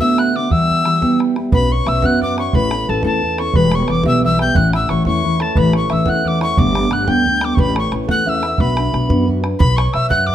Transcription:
Already playing: B4 D5
0.00 D2 A2 D3 A3 B3 F#4 E5 E6
0.18 F#5 F#6, bodhran
0.34 D3 A3 B3 F#4 D5 D6
0.49 E3 G3 B3 G4 E5 E6, bodhran
0.70 bodhran
0.84 E3 G3 B3 G4, bodhran
1.01 E3 G3 B3 G4, bodhran
1.20 bodhran
1.36 G3 B3 G4, bodhran
1.52 B1 B3 C#4 F#4 B4 B5, bodhran
1.70 C#4 F#4 B4 C#5 C#6
1.85 B1 B3 C#4 F#4 B4 E5 E6, bodhran
2.02 F#2 B3 C#4 F#4 B4 F#5 F#6, bodhran
2.21 C#4 F#4 B4 D5 D6, bodhran
2.37 C#4 F#4 B4 C#5 C#6, bodhran
2.53 A1 A2 A3 C#4 E4 A4 B4 B5, bodhran
2.71 C#4 A4, bodhran
2.88 A1 A3 C#4 E4 A4 A5
3.03 E2 A2 A3 C#4 E4 A4 A5, bodhran
3.22 A3 C#4 E4 A4, bodhran
3.37 C#4 E4 A4 C#5 C#6, bodhran
3.54 E1 E3 G3 B3 G4 B4 B5, bodhran
3.71 G3 B3 G4 C#5 C#6, bodhran
3.88 E1 E3 G3 B3 G4 D5 D6, bodhran
4.03 B1 E3 G3 B3 G4 E5, bodhran
4.08 E6
4.22 E3 G3 B3 G4 E5 E6, bodhran
4.39 G3 B3 G4 G5 G6, bodhran
4.54 A1 A2 E3 A3 C#4 E4 F#5 F#6, bodhran
4.73 A3 E4 E5 E6, bodhran
4.89 A1 E3 A3 C#4 E4 C#5 C#6, bodhran
5.05 E2 A2 E3 A3 C#4 E4 C#5 C#6, bodhran
5.23 E3 A3 C#4 E4 B4, bodhran
5.40 A3 C#4 E4 A4 A5, bodhran
5.55 A1 A2 E3 A3 C#4 E4 B4 B5, bodhran
5.73 A3 C#4 E4 C#5 C#6, bodhran
5.90 A1 E3 A3 C#4 E4 E5 E6, bodhran
6.06 E2 A2 E3 A3 C#4 E4 F#5 F#6, bodhran
6.24 E3 A3 C#4 E4 D5 D6, bodhran
6.41 A3 C#4 E4 C#5 C#6, bodhran
6.57 G1 G2 D3 G3 A3 B3 D4 D5 D6, bodhran
6.75 G3 A3 B3 D4, bodhran
6.90 G1 G3 A3 B3 D4 F#5 F#6, bodhran
7.08 D2 G2 D3 G3 A3 B3 D4 G5 G6, bodhran
7.26 G3 A3 B3 D4, bodhran
7.41 G3 A3 B3 D4 D5 D6, bodhran
7.55 A1 A2 A3 B4 C#6, bodhran
7.60 C#4 E4 A4 B5
7.76 A4 C#5 C#6, bodhran
7.92 A1 A3 C#4 E4 A4, bodhran
8.07 E2 A2 A3 C#4 E4 A4 F#5 F#6, bodhran
8.25 A3 C#4 E4 A4 E5 E6, bodhran
8.37 E5
8.41 C#4 E4 A4, bodhran
8.48 E5
8.57 B1 B3 D4 F#4 B4 B5, bodhran
8.75 D4 F#4 B4, bodhran
8.92 B1 B3 D4 F#4 B4, bodhran
9.09 F#2 B3 D4 F#4 B4, bodhran
9.25 B3 D4 F#4 B4, bodhran
9.41 D4 F#4 B4, bodhran
9.59 B1 B4 B5, bodhran
9.77 C#5 C#6, bodhran
9.93 B1 E5 E6, bodhran
10.10 F#2 F#5 F#6, bodhran
10.27 D5 D6, bodhran

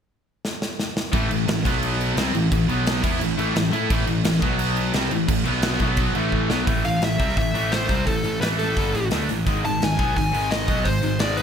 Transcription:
0.45 snare
0.62 snare
0.80 snare
0.97 snare
1.12 A1 A2 E3 A3, kick, crash
1.30 A1 A2 E3, crash
1.47 A1 A2 E3, snare, crash
1.64 B1 B2 F#3 B3, kick, crash
1.83 crash
2.01 crash
2.16 C2 C3 G3 C4, snare, crash
2.34 A1 A2 E3, crash
2.52 A1 A2 E3, kick, crash
2.68 B1 B2 F#3 B3, crash
2.87 snare, crash
3.03 E2 E3 B3 E4, kick, crash
3.20 A1 A2 E3, crash
3.37 A1 A2 E3 A3, crash
3.54 A1 A2 E3, snare, crash
3.71 A2 A3 E4 A4, crash
3.89 A1 A2 E3 A3, kick, crash
4.06 A1 A2 E3, crash
4.24 A1 A2 E3, snare, crash
4.40 B1 B2 F#3 B3, kick, crash
4.59 crash
4.77 crash
4.93 C2 C3 G3 C4, snare, crash
5.11 A1 A2 E3, crash
5.27 A1 A2 E3, kick, crash
5.44 B1 B2 F#3 B3, crash
5.62 snare, crash
5.79 B1 B2 F#3 B3, kick, crash
5.97 kick, crash
6.14 A1 A2 E3 A3, crash
6.32 kick
6.49 B1 B2 F#3 B3, snare
6.66 A1 A2 E3 A3, kick, open hi-hat
6.84 A1 A2 E3 F5, open hi-hat
7.01 A1 A2 E3 E5, snare, open hi-hat
7.19 C2 C3 G3 C4, kick, open hi-hat
7.29 snare
7.36 A1 A2 E3 E5, kick, open hi-hat
7.54 A1 A2 E3 A3, open hi-hat
7.72 C5, snare, open hi-hat
7.88 C2 C3 G3 C4, kick, open hi-hat
8.07 A1 A2 E3 A4, kick, open hi-hat
8.24 A1 A2 E3, open hi-hat
8.41 A1 A2 E3 A3 B4, snare, open hi-hat
8.59 A4, open hi-hat
8.76 G1 G2 D3 G3, kick, open hi-hat
8.94 A1 A2 E3, open hi-hat
9.11 D2 D3 A3 D4, snare, open hi-hat
9.28 A1 A2 E3, open hi-hat
9.46 G#1 G#2 D#3 G#3, kick, open hi-hat
9.64 G#1 G#2 D#3 A5, open hi-hat
9.80 G#1 G#2 D#3 G#5, snare, open hi-hat
9.97 B1 B2 F#3 B3, kick, open hi-hat
10.15 G#1 G#2 D#3 G#5, kick, open hi-hat
10.32 G#1 G#2 D#3 G#3, open hi-hat
10.51 D#5, snare, open hi-hat
10.67 B1 B2 F#3 B3, kick, open hi-hat
10.84 G#1 G#2 D#3 C5, kick, open hi-hat
11.02 G#1 G#2 D#3, open hi-hat
11.19 G#1 G#2 D#3 G#3 D5, snare, open hi-hat
11.30 snare
11.37 C5, open hi-hat

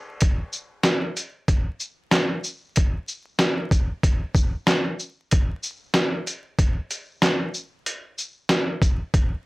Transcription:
0.21 kick, closed hi-hat
0.53 shaker
0.84 snare, clap, closed hi-hat
1.17 closed hi-hat, shaker
1.48 kick, closed hi-hat
1.80 shaker
2.12 snare, clap, closed hi-hat
2.44 shaker
2.76 kick, closed hi-hat
3.08 shaker
3.39 snare, clap, closed hi-hat
3.71 kick, closed hi-hat, shaker
4.03 kick, closed hi-hat
4.35 kick, shaker
4.67 snare, clap, closed hi-hat
4.99 shaker
5.31 kick, closed hi-hat
5.63 shaker
5.94 snare, clap, closed hi-hat
6.27 closed hi-hat, shaker
6.59 kick, closed hi-hat
6.91 closed hi-hat, shaker
7.22 snare, clap, closed hi-hat
7.54 shaker
7.86 closed hi-hat
8.18 shaker
8.49 snare, clap, closed hi-hat
8.82 kick, closed hi-hat, shaker
9.14 kick, closed hi-hat

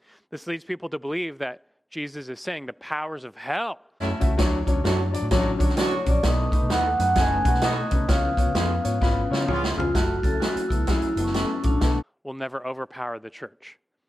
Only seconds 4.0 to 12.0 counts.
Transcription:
Already playing: F#2 F#3 A3 C#4 E4
4.20 C#2 A3 C#4 F#4 E5, kick, closed hi-hat
4.38 D2 D3 F#3 D4 C#5, kick, snare, closed hi-hat
4.67 F#3 C#4 D4 C#5, kick, closed hi-hat
4.75 D2
4.84 F#2 F#3 C#4 D4 F#4 A4 C#5, snare, closed hi-hat
5.13 F#3 D4 D5, closed hi-hat
5.22 A2
5.31 A1 F#3 C#4 D4 F#4 C#5, kick, snare, closed hi-hat
5.58 D3 F#3 D4 F#4 C#5, kick, closed hi-hat
5.69 snare
5.76 F#3 C#4 D4 F#4 A4 C#5, snare, closed hi-hat
5.81 C#5 C#6
6.04 A#1 F#3 C#4 D4 C#5, kick, closed hi-hat
6.09 D5 D6
6.23 B1 D#3 A3 B3 D#4 B4 D#5 D#6, kick, snare, closed hi-hat
6.52 A3 D#4 B4, kick, closed hi-hat
6.62 B1
6.69 D#2 A3 B3 D#4 A4 B4 F#5 F#6, snare, closed hi-hat
6.99 F#2 A3 D#4 B4 F#5 F#6, closed hi-hat
7.15 F#1 A3 B3 C#4 D#4 F#4 B4 G#5 G#6, kick, snare, closed hi-hat
7.44 B2 A3 B3 D#4 F#4 B4 F#5 F#6, kick, closed hi-hat
7.54 snare
7.61 A3 B3 D#4 F#4 A4 B4 D#5 D#6, snare, closed hi-hat
7.91 C2 A3 C#4 D#4 B4, kick, closed hi-hat
8.09 C#2 F3 B3 C#4 F4 C#5 F5 F6, kick, snare, closed hi-hat
8.37 B3 F4 C#5, kick, closed hi-hat
8.47 C#2
8.54 F2 B3 F4 G#4 B4, snare, closed hi-hat
8.83 G#2 B3 F4 C#5, closed hi-hat
9.01 G#1 B3 C#4 F4 B4, kick, snare
9.30 C#3 B3 C#4 F4 C#5, snare
9.47 C#2 B3 C#4 F4 G#4 C#5, mid tom
9.51 F4
9.64 snare
9.76 C#2 B3 C#4 F4 G#4 F6, floor tom
9.94 F#1 F#3 A3 E4 F#4 A4 F#6, kick, snare, closed hi-hat
10.23 C#2 F#3 C#4 E4 A4 A6, kick, closed hi-hat
10.40 F#3 C#4 E4 F#4 G#4 A4 F#6, snare, closed hi-hat
10.56 muted fingered electric bass stroke, closed hi-hat
10.69 C#2 F#3 B3 E4 A4 E6, kick, closed hi-hat
10.86 F#3 C#4 E4 G#4 E6, kick, snare, closed hi-hat
10.91 E4
11.02 muted fingered electric bass stroke, closed hi-hat
11.16 F#1 F#3 B3 E4 A4, closed hi-hat
11.24 C#4 C#6, snare
11.34 F#3 B3 C#4 E4 A4 C#6, snare, closed hi-hat
11.63 A1 F#3 C#4 E4 A4 D6, kick, closed hi-hat
11.67 D4
11.73 A#1
11.80 B1 D3 A3 B3 A4, kick, snare, closed hi-hat

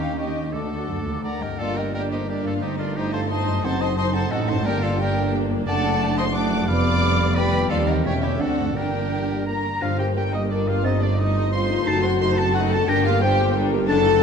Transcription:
Already playing: D#2 D#3 C#4 D#4 G4 C#5 D#5
0.00 F5 C#6
0.18 D#4 G4 C#5 D#5 C#6
0.27 G4
0.36 C#4
0.44 D#4
0.53 D2 D3 A3 D4 F#4 A4 D6
0.62 A3
0.70 A4
0.79 D5
0.88 F#2 A4
0.97 A5
1.05 D#2 D6
1.14 A5
1.22 D2 A4 A#4 D5 F#5 A#5
1.32 D5
1.40 C2 G2 G4 A4 A#4 D#5 G5
1.45 A#3
1.49 A3 G4
1.53 D4 D5
1.58 G1 G2 A#3 D4 F4 A4 D5 F5
1.76 G4 A#4 D#5 G5
1.93 A#3 D4 G4 A#4 D5 G5
2.10 D#4 G4 C5 D#5
2.27 A#3 D4 G4 A#4 D5
2.43 G2 F4 A4 D5 F5
2.48 C4
2.52 A4
2.57 D#5
2.61 G1 G2 A3 D#4 G4 C5 D#5
2.78 D4 F4 A#4 D5
2.96 A3 D#4 G4 C5 D#5
3.12 A4 C5 F5 A5
3.29 A3 D#4 C5 D#5 A5 C6
3.45 F#2
3.49 C4
3.54 A4
3.58 D#5
3.62 F#1 F#2 C4 D#4 A4 C5 F#5 A5
3.81 C5 D#5 A5 C6
3.96 C4 D#4 C5 D#5 A5 C6
4.13 A4 C5 F#5 A5
4.30 A1 A2 C4 D#4 F#4 A4 D#5 F#5
4.47 G2 A4 C5 F#5 A5
4.52 D4
4.56 A#4
4.61 G1 D5 G5
4.65 G1 G2 A#3 D4 G4 A#4 D5
4.81 F4 A4 D5 F5
4.99 A#3 D4 G4 A#4 D5 G5
5.49 F#2
5.54 D4
5.58 A4
5.63 F#1 D4 D5
5.67 F#1 F#2 A3 D4 A4 D5 F#5 A5
6.17 C5 D#5 A5 C6
6.34 A3 D4 D5 F#5 A5 D6
6.50 F2
6.55 D4
6.59 G4
6.64 B4
6.68 F1 F2 G3 B3 D5 F5 B5 D6
7.36 G3 B3 B4 D5 G5 B5
7.52 D#3
7.56 C4
7.61 G4
7.69 D#2 G3 C4 F4 A4 D5 F5
7.86 E3 G4 A#4 D#5 G5
7.91 C#4
7.95 E4
8.00 A4
8.04 E1 E2 A3 C#4 G4 C#5 E5 G5
8.22 D3 A3 E4 G4 C#5 E5
8.26 C4
8.31 D#4
8.35 D2 C4 D4 A4 D5
8.39 D2 C4 D4 F#4 A4 F#5
8.57 G2
8.62 A#3
8.66 D4
8.71 G1 D4 G4 D5
8.75 G1 G2 A#3 G4 A#4 G5
9.46 A#4 A#5
9.81 G1 G2 G3 D4 F4 C5 F5 A#6
9.91 A#3
9.99 A#3 D4 G4 G5
10.07 G4
10.15 G3 D4 G4 A#4 G5
10.24 D5
10.32 A#3 D#4 G4 D#5 G5
10.41 D5
10.49 G3 D4 A#4 D5
10.58 G4
10.66 A#3 D4 F4 G4 F5
10.76 A#3
10.84 G2 G3 C4 D#4 C5 D#5 A6
10.92 A3
11.01 A3 D4 D#4 D5
11.09 C5
11.18 G3 C4 D#4 A4 D#5
11.27 D#5
11.36 A3 D#4 C6
11.52 G3 C4 F4 A4 C5 C6
11.69 A3 D#4
11.77 A3
11.86 F#1 F#2 A3 D#4 F#4 A4 A5 C7
11.95 A3
12.02 C4 D#4 F#4 C5 C6
12.11 C5
12.20 A3 D#4 A4 C5 C6
12.28 D#5
12.36 C4 F#4 A4 A5 C6
12.45 D#5
12.53 A3 D#4 F#4 A4 F#5
12.62 C5
12.71 C4 D#4 F#4 A4 A5
12.79 A3
12.87 G1 G2 G3 D4 G4 A#4 G5 A#6
12.97 A#3
13.05 A#3 D4 F4 G4 F5
13.13 D5
13.21 G3 D4 G4 A#4 C5 G5
13.29 D5
13.38 A#3 G4 D6
13.46 D5
13.55 G3 D4 A#4
13.63 D5
13.72 A#3 D4 G4
13.81 A#3
13.88 F#1 F#2 F#3 D4 A4 A5 A6
13.98 A3
14.05 A3 D4 F#4
14.14 D5

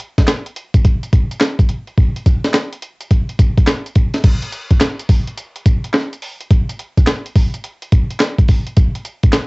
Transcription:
0.00 closed hi-hat
0.18 kick, snare, closed hi-hat
0.28 snare, clap, closed hi-hat
0.46 closed hi-hat
0.56 closed hi-hat
0.74 kick, closed hi-hat
0.85 kick, closed hi-hat
1.03 closed hi-hat
1.13 kick, closed hi-hat
1.31 closed hi-hat
1.41 snare, clap, closed hi-hat
1.59 kick, closed hi-hat
1.69 closed hi-hat
1.87 closed hi-hat
1.98 kick, closed hi-hat
2.16 closed hi-hat
2.26 kick, closed hi-hat
2.44 snare, closed hi-hat
2.54 snare, clap, closed hi-hat
2.73 closed hi-hat
2.82 closed hi-hat
3.01 closed hi-hat
3.11 kick, closed hi-hat
3.29 closed hi-hat
3.39 kick, closed hi-hat
3.58 kick, closed hi-hat
3.67 snare, clap, closed hi-hat
3.86 closed hi-hat
3.95 kick, closed hi-hat
4.14 snare, closed hi-hat
4.24 kick, closed hi-hat, crash
4.42 closed hi-hat
4.52 closed hi-hat
4.71 kick, closed hi-hat
4.80 snare, clap, closed hi-hat
4.99 closed hi-hat
5.09 kick, open hi-hat
5.27 closed hi-hat
5.37 closed hi-hat
5.56 closed hi-hat
5.66 kick, closed hi-hat
5.84 closed hi-hat
5.93 snare, clap, closed hi-hat
6.13 closed hi-hat
6.22 open hi-hat
6.41 closed hi-hat
6.51 kick, closed hi-hat
6.69 closed hi-hat
6.79 closed hi-hat
6.97 kick, closed hi-hat
7.07 snare, clap, closed hi-hat
7.26 closed hi-hat
7.35 kick, open hi-hat
7.54 closed hi-hat
7.64 closed hi-hat
7.82 closed hi-hat
7.92 kick, closed hi-hat
8.10 closed hi-hat
8.20 snare, clap, closed hi-hat
8.38 kick, closed hi-hat
8.48 kick, open hi-hat
8.66 closed hi-hat
8.76 kick, closed hi-hat
8.95 closed hi-hat
9.05 closed hi-hat
9.23 kick, closed hi-hat
9.33 snare, clap, closed hi-hat

